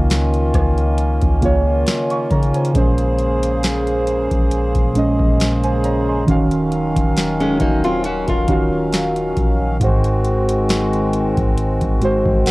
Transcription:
Already playing: C#2 C#3 D#3 A#3 C#4 F4 D#5
0.10 snare, closed hi-hat
0.34 closed hi-hat
0.54 C#2, kick, cross-stick, closed hi-hat
0.78 closed hi-hat
0.98 closed hi-hat
1.21 C#2, kick, closed hi-hat
1.40 C#3 A#3 F4, kick, closed hi-hat
1.45 C#5
1.87 snare, closed hi-hat
2.10 F5 C#6, closed hi-hat
2.31 C#3 C#5 A#5, kick, closed hi-hat, open hi-hat
2.43 closed hi-hat
2.54 C5 G#5, closed hi-hat
2.65 closed hi-hat
2.73 A#1 A#2 C#3 G#3 C#4 G#4 C5, kick, closed hi-hat
2.78 C5
2.98 closed hi-hat
3.19 closed hi-hat
3.43 closed hi-hat
3.63 snare, closed hi-hat
3.87 closed hi-hat
4.07 closed hi-hat
4.31 A#1, kick, closed hi-hat
4.51 closed hi-hat
4.75 A#1, kick, closed hi-hat
4.94 A#2 G#3 C#4, closed hi-hat
4.98 D#5
5.19 A#1, kick
5.40 snare, closed hi-hat
5.64 C5 G#5, closed hi-hat
5.84 C#5 A#5, closed hi-hat
6.09 D#5 C6
6.26 D#1 D#3 F#3 C#4 F#4 F5, kick, closed hi-hat
6.31 F5
6.51 closed hi-hat
6.72 closed hi-hat
6.96 D#1, kick, closed hi-hat
7.17 snare, closed hi-hat
7.40 G#3 C#4, closed hi-hat
7.60 D#1 A#3 D#4, kick, closed hi-hat
7.84 C4 F4, closed hi-hat
8.04 C#4 F#4, closed hi-hat
8.28 D#1 F4 A#4, kick, closed hi-hat
8.47 D#3 C#4 F#4, kick, closed hi-hat
8.52 F5
8.93 snare, closed hi-hat
9.16 closed hi-hat
9.37 A#1, kick, closed hi-hat
9.79 G#1 G#2 D#3 G#3 C4 F#4, kick, closed hi-hat
9.84 C5
10.04 closed hi-hat
10.25 closed hi-hat
10.49 closed hi-hat
10.69 snare, closed hi-hat
10.93 closed hi-hat
11.13 closed hi-hat
11.37 G#1, kick, closed hi-hat
11.58 closed hi-hat
11.81 G#1, kick, closed hi-hat
12.00 G#2 G#3 F#4, closed hi-hat
12.05 C5
12.26 G#1, kick
12.46 A#4 F#5, snare, closed hi-hat

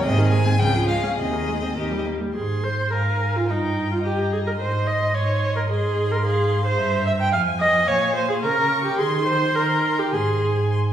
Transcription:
0.03 G#2 C3 G#4 D#5
0.18 D#3
0.30 G#3 G#5
0.46 C4
0.59 C#2 C#3 G5
0.74 F3
0.88 G#3 F5
1.03 C#4
1.18 D#2 C3 D#5
1.33 D#3
1.48 G#3
1.63 C4
1.77 D#2 D#3 G4
1.92 G3
2.07 A#3
2.21 G3
2.35 G#2 G#4 C6
2.64 C5
2.93 G#2 A#4 F5 G#5
3.36 F4
3.49 G2 D#4 G5 A#5
3.92 F4
4.04 G4 D#5
4.33 G#4
4.47 A#4
4.59 G#2 C5 C6
4.87 D#5
5.15 G#2 C#5
5.56 A#4
5.69 G#2 G#4 C6
6.12 A#4
6.24 G#4 F5
6.66 C5
6.79 G2 E5 A#5
7.07 E5
7.21 G5
7.33 F2 F5 G#5
7.60 D#5
7.87 A#2 C#5 F5
8.15 C5
8.30 G#4
8.43 C#3 A#4 A#5 C#6
8.85 G4
8.98 D#3 G#4 C6
9.27 C5
9.55 D#3 A#4 A#5
9.99 G4
10.13 G#2 G#4 G#5 C6
10.72 C6

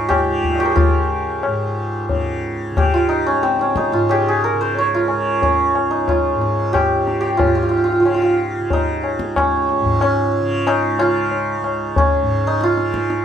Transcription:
Already playing: C#2 G#2 C#3 C#4 D#4 F4
0.09 G4, tabla na, tabla ge
0.24 C#3
0.44 tabla ge
0.51 D#5 F5
0.58 G4 C#5
0.63 A#4 C5
0.70 G4 G#4
0.76 F4, tabla tin, tabla ge
0.86 C#2
1.43 G#2, tabla na
2.08 C#3, tabla tin, tabla ge
2.71 C#3
2.77 G4, tabla na, tabla ge
2.94 F4
3.09 D#4
3.26 C#4
3.31 C#2
3.43 C4, tabla te
3.59 C#4, tabla te
3.76 D#4, tabla ke
3.92 G#2 F4, tabla te
4.09 G4 G#4, tabla na
4.28 G#4
4.44 A#4
4.54 C#3
4.61 C5
4.75 C#5, tabla tin
4.94 F4
5.08 tabla na
5.13 C#3
5.42 C#4, tabla tin, tabla ge
5.74 C#2, tabla na
5.91 D#4
6.08 F4, tabla na, tabla ge
6.34 G#2
6.41 tabla te
6.73 G4, tabla na, tabla ge
6.96 C#3
7.08 tabla te
7.21 G4
7.37 G#2 F4, tabla tin, tabla ge
7.47 F4
7.55 F4
7.63 F4
7.69 F4
7.77 F4
7.84 F4
7.92 F4
8.00 C#3 F4
8.06 F4, tabla na
8.14 F4
8.22 F4
8.60 C#3
8.70 D#4, tabla tin, tabla ge
9.04 tabla na
9.19 C#2, tabla ke
9.36 C#4, tabla na, tabla ge
9.69 tabla te
9.81 G#2
9.85 tabla ge
10.01 C#4, tabla na
10.41 C#3
10.67 D#4, tabla na
10.99 C#3 F4, tabla na
11.31 tabla tin
11.61 C#2, tabla na
11.96 C#4, tabla tin, tabla ge
12.22 G#2
12.47 D#4
12.61 F4, tabla te
12.77 C#3, tabla te
12.94 tabla ke
13.10 tabla te

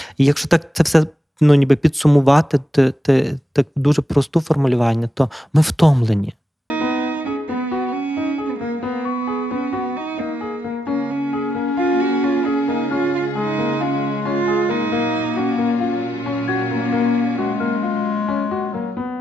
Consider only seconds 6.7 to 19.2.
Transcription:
Already playing: D#4 F#6
6.81 B3
7.25 C#4 G#4
7.48 B3
7.71 F#4
7.93 C#4
8.17 D#4
8.38 G#4
8.45 C#4
8.49 B3
8.59 A#3
8.83 A#3 B3
9.05 B3 C#6
9.27 G#4
9.50 B3 C#4
9.73 B3 F#4
9.96 D#4
10.18 A#3 D#4
10.41 G#4
10.64 A#3
10.86 C#3 A#3 C#4 G#4
11.11 C#4
11.33 G#4
11.55 A#3
11.77 F4
12.00 F#4
12.23 C#4 F4
12.45 C#4 G#4
12.68 A#3 D#4
12.90 G#3 C#4 F4 F6
13.15 F4
13.35 G#3 D#4 G#4
13.58 A#3
13.81 C#4 F4
14.25 C#4 F4
14.48 G#4
14.69 A#3 D#4
14.91 A#2 F#3 A#3 F4
15.36 C#4 F#4
15.58 A#3
15.80 C#4 F4
16.26 C#4
16.48 F#4 G#6
16.71 A#3
16.92 A#3
17.38 G#3 F#4
17.60 A#3 F6
17.83 F4
18.28 C#4
18.51 F#4
18.73 F#3 A#3
18.97 B3

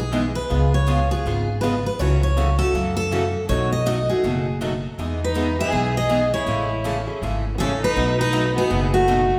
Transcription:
Already playing: B1
0.00 G#4
0.12 E3 G#3 B3 D#4 G#4
0.35 B4
0.49 C#2 C#3 G#3 B3 F4 G#4
0.74 C#5
0.87 C#3 G#3 B3 F4 G#4
1.11 B3 F4 G#4
1.25 G#1 C#3 G#3 B3 F4 G#4
1.61 C#3 G#3 B3 F4 G#4 B4
1.86 B4
1.99 C#2 C#3 E3 F#3 A3 C#4 E4 F#4 A4 C#5
2.23 C#5
2.36 C#3 E3 F#3 A3 C#4 E4 F#4 A4
2.59 A3 C#4 F#4 A4
2.73 F#2 C#3 E3 F#3 A3 C#4 E4 F#4 A4
2.97 A4
3.11 C#3 E3 F#3 A3 C#4 E4 F#4 A4
3.48 B1 B2 D#3 F#3 A3 B3 D#4 F#4 A4 C#5
3.72 D#5
3.86 B2 D#3 F#3 A3 B3 D#4 F#4 A4 D#5
4.09 A3 D#4 F#4 G#4
4.23 F#1 B2 D#3 F#3 A3 B3 D#4 F#4 A4
4.61 B2 D#3 F#3 A3 B3 D#4 F#4 A4
4.98 E2 E3 G#3 B3 D#4 G#4
5.23 D#4 B4
5.36 E3 G#3 B3 D#4 G#4
5.59 B3 D#4 G#4 E5
5.72 B1 E3 G#3 B3 D#4 G#4
5.97 G#4 D#5
6.09 E3 G#3 B3 D#4 G#4
6.34 E4 C#5
6.46 A1 C#3 E3 G#3 A3 C#4 E4 G#4 A4
6.84 C#3 E3 G#3 A3 C#4 E4 G#4 A4
7.07 A3 C#4 G#4
7.22 G#1 C#3 E3 G#3 A3 C#4 E4 G#4 A4
7.54 B3 G#4
7.59 A1 C#3 E3 G#3 A3 C#4 E4 G#4 A4
7.81 D#4 B4
7.96 B1 B2 F#3 A3 D#4 F#4 B4
8.18 D#4 B4
8.33 B2 F#3 A3 D#4 F#4 B4
8.55 A3 B3 D#4 F#4 G#4
8.70 F#1 B2 F#3 A3 D#4 F#4 B4
8.93 A3 F#4
9.08 B2 F#3 A3 D#4 F#4 B4

